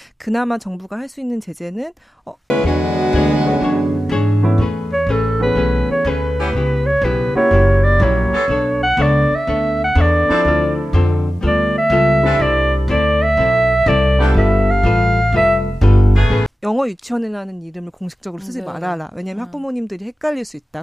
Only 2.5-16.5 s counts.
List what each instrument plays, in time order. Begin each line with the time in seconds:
Already playing: upright bass D2, trombone section E3 G#3 B3, saxophone section G#3 C#4 E4 B4
2.63 upright bass E2, trombone section B2 D3 F#3, saxophone section D3 G#3 B3 F#4, hollow-body jazz guitar E3 D4 G#4 C#5
3.13 upright bass D2, hollow-body jazz guitar E3 D4 G#4 C#5
3.45 grand piano D3 G#3 B3 C#4 F#4
3.61 upright bass F#2, hollow-body jazz guitar E3 D4 G#4 C#5
4.09 upright bass G#2, hollow-body jazz guitar E3 D4 G#4 C#5
4.43 grand piano E3 A3 B3 C#4 E4
4.58 upright bass E2, hollow-body jazz guitar A3 C#4 G#4
4.62 hollow-body jazz guitar B4
4.93 clarinet C#5
5.07 upright bass A1, hollow-body jazz guitar A3 C#4 G#4 B4
5.11 clarinet A4
5.40 grand piano E3 A3 B3 C#4 G#4, clarinet B4
5.55 upright bass B1, hollow-body jazz guitar A3 C#4 G#4 B4
5.88 clarinet C#5, muted upright bass stroke
6.05 upright bass D2, hollow-body jazz guitar A3 C#4 G#4 B4
6.09 clarinet B4
6.38 saxophone section E3 B3 C#4 G4
6.53 upright bass C#2, hollow-body jazz guitar C#3 B3 E4
6.58 hollow-body jazz guitar G4
6.86 clarinet C#5
7.02 upright bass B1, hollow-body jazz guitar C#3 B3 E4 G4, clarinet B4
7.35 grand piano A#3 C#4 E4 F#4 G4, clarinet C#5, muted upright bass stroke
7.51 upright bass F#1, hollow-body jazz guitar F#3 A#3 E4 G4
7.84 clarinet D5
7.99 upright bass A#1, grand piano F#3 A#3 C#4 E4 G4, hollow-body jazz guitar F#3 A#3 E4 G4, clarinet C#5
8.32 saxophone section D3 B3 C#4 A4, muted upright bass stroke
8.48 upright bass B1, hollow-body jazz guitar B3 D4 A4
8.52 hollow-body jazz guitar C#5
8.83 clarinet F#5
8.97 upright bass C#2, hollow-body jazz guitar B3 D4 A4 C#5
9.02 clarinet D5
9.31 muted upright bass stroke
9.35 clarinet E5
9.47 upright bass D2, hollow-body jazz guitar B3 D4 A4 C#5
9.84 clarinet F#5
9.95 upright bass E2, hollow-body jazz guitar B3 D4 A4 C#5
10.01 clarinet D5
10.28 grand piano F3 C4 D4 E4 A4, saxophone section F3 C4 D4 A4, muted upright bass stroke
10.45 upright bass D2, hollow-body jazz guitar D3 C4 F4 A4
10.93 upright bass F2, hollow-body jazz guitar D3 C4 F4 A4
11.41 upright bass D2, hollow-body jazz guitar G3 B3 F4 A4
11.47 clarinet D5
11.78 clarinet E5
11.90 upright bass C#2, hollow-body jazz guitar G3 B3 F4 A4
12.22 saxophone section E3 C4 D4 A4, grand piano G3 C4 D4 E4 A4
12.39 upright bass C2, hollow-body jazz guitar C4 E4 A4 D5, clarinet D5
12.88 upright bass D2, hollow-body jazz guitar C4 E4 A4 D5, clarinet D5
13.22 clarinet E5
13.37 upright bass B1, hollow-body jazz guitar C4 E4 A4 D5
13.86 upright bass C2, hollow-body jazz guitar C4 E4 A4 D5, clarinet D5
14.19 saxophone section F3 A3 B3 G4, grand piano G3 B3 D4 F4 A4
14.34 upright bass G1, hollow-body jazz guitar G3 F4 A4, clarinet E5
14.38 hollow-body jazz guitar B4
14.70 clarinet F5
14.83 upright bass A1, hollow-body jazz guitar G3 F4 A4 B4
15.32 upright bass F1, hollow-body jazz guitar G3 F4 A4 B4
15.37 clarinet E5
15.81 upright bass G1, hollow-body jazz guitar G3 F4 A4 B4, grand piano G3 B3 D4 F4 A4
16.15 saxophone section C#3 A3 B3 G#4
16.29 upright bass A1, hollow-body jazz guitar A3 C#4 G#4 B4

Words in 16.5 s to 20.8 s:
영어 유치원이라는 이름을 공식적으로 쓰지 네. 말아라. 왜냐하면 음. 학부모님들이 헷갈릴 수 있다.